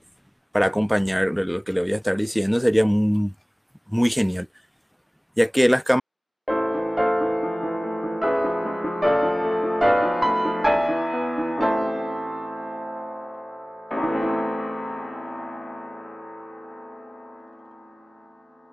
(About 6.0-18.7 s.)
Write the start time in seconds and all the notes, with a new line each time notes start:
6.48 A1 E4 A4 C5
6.74 E3
6.97 A3 A4 C5 F5
7.21 E3
7.42 F3
7.62 E3
7.83 A3
8.03 E3
8.22 A1 G#4 B4 E5
8.44 F3
8.65 G#3
8.84 F3
9.02 A1 F4 A4 D5
9.23 F3
9.44 A3
9.63 F3
9.81 B1 B4 D5 F5
10.03 F3
10.22 A3 B5
10.45 F3
10.64 E2 D5 E5 G#5
10.88 E3
11.13 B3
11.38 E3
11.57 A1 E3 A3 A5
11.61 C4 C5 E5
13.91 A1
13.97 E2
14.03 E3
14.09 A3
14.15 C4
14.21 E4